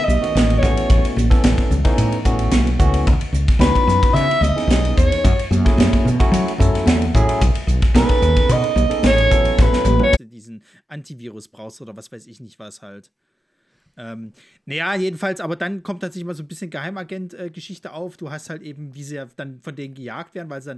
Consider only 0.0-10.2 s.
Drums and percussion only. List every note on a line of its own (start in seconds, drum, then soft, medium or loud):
0.09 hi-hat pedal medium
0.09 high conga medium
0.24 ride medium
0.36 snare loud
0.36 hi-hat pedal medium
0.36 ride medium
0.36 high conga medium
0.50 ride medium
0.63 kick medium
0.63 snare soft
0.63 hi-hat pedal medium
0.77 ride medium
0.90 kick loud
0.90 hi-hat pedal medium
0.90 ride medium
0.90 muted conga soft
1.05 ride medium
1.16 hi-hat pedal medium
1.16 muted conga soft
1.16 high conga medium
1.31 kick medium
1.31 snare soft
1.31 ride medium
1.44 snare loud
1.44 hi-hat pedal medium
1.44 ride medium
1.44 high conga medium
1.58 kick medium
1.58 snare soft
1.58 ride medium
1.71 hi-hat pedal medium
1.71 muted conga soft
1.71 low conga medium
1.85 kick medium
1.85 snare soft
1.85 ride medium
1.98 hi-hat pedal medium
1.98 ride medium
1.98 muted conga soft
2.12 ride medium
2.25 kick medium
2.25 hi-hat pedal medium
2.25 low conga medium
2.39 ride medium
2.51 snare loud
2.51 hi-hat pedal medium
2.51 ride medium
2.51 high conga medium
2.67 ride medium
2.79 kick medium
2.79 hi-hat pedal medium
2.94 ride medium
3.06 kick medium
3.06 hi-hat pedal medium
3.06 ride medium
3.06 muted conga soft
3.21 ride medium
3.33 hi-hat pedal medium
3.33 muted conga soft
3.48 kick medium
3.48 snare soft
3.48 ride medium
3.59 snare loud
3.59 hi-hat pedal medium
3.59 ride medium
3.59 high conga medium
3.75 kick medium
3.75 ride medium
3.88 snare soft
3.88 hi-hat pedal medium
3.88 muted conga soft
4.03 kick medium
4.03 ride medium
4.16 hi-hat pedal medium
4.16 ride medium
4.16 muted conga soft
4.31 ride medium
4.43 hi-hat pedal medium
4.43 high conga medium
4.58 snare soft
4.58 ride medium
4.69 snare loud
4.69 hi-hat pedal medium
4.69 ride medium
4.69 high conga medium
4.85 ride medium
4.98 kick medium
4.98 hi-hat pedal medium
5.12 ride medium
5.24 kick loud
5.24 hi-hat pedal medium
5.24 ride medium
5.24 muted conga soft
5.39 ride medium
5.51 hi-hat pedal medium
5.51 muted conga soft
5.51 high conga medium
5.66 kick medium
5.66 snare soft
5.66 ride medium
5.78 snare loud
5.78 hi-hat pedal medium
5.78 ride medium
5.78 high conga medium
5.93 kick medium
5.93 snare soft
5.93 ride medium
6.06 hi-hat pedal medium
6.06 muted conga soft
6.06 low conga medium
6.20 kick medium
6.20 ride medium
6.32 hi-hat pedal medium
6.32 ride medium
6.32 muted conga soft
6.48 ride medium
6.58 kick medium
6.58 hi-hat pedal medium
6.58 low conga medium
6.75 snare soft
6.75 ride medium
6.86 snare loud
6.86 hi-hat pedal medium
6.86 ride medium
6.86 high conga medium
7.02 ride medium
7.15 kick medium
7.15 hi-hat pedal medium
7.29 ride medium
7.40 kick loud
7.40 hi-hat pedal medium
7.40 ride medium
7.40 muted conga soft
7.55 ride medium
7.68 hi-hat pedal medium
7.68 muted conga soft
7.82 kick medium
7.82 snare soft
7.82 ride medium
7.95 snare loud
7.95 hi-hat pedal medium
7.95 ride medium
7.95 high conga medium
8.09 kick medium
8.09 snare soft
8.09 ride medium
8.22 hi-hat pedal medium
8.22 muted conga soft
8.37 kick medium
8.37 ride medium
8.48 hi-hat pedal medium
8.48 ride medium
8.48 muted conga soft
8.64 ride medium
8.76 hi-hat pedal medium
8.76 high conga medium
8.91 ride medium
9.03 snare loud
9.03 hi-hat pedal medium
9.03 ride medium
9.03 high conga medium
9.18 ride medium
9.31 kick medium
9.31 hi-hat pedal medium
9.45 ride medium
9.58 kick loud
9.58 snare medium
9.58 hi-hat pedal medium
9.58 muted conga soft
9.73 snare medium
9.85 hi-hat pedal medium
9.85 high tom medium
9.85 muted conga soft
9.85 high conga medium
10.00 high tom medium
10.13 kick medium
10.13 hi-hat pedal medium
10.13 high conga medium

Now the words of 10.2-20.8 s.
du diesen Antivirus brauchst oder was weiß ich nicht was halt. Ähm, naja, jedenfalls, aber dann kommt tatsächlich mal so ein bisschen Geheimagent-Geschichte auf. Du hast halt eben, wie sie ja dann von denen gejagt werden, weil sie dann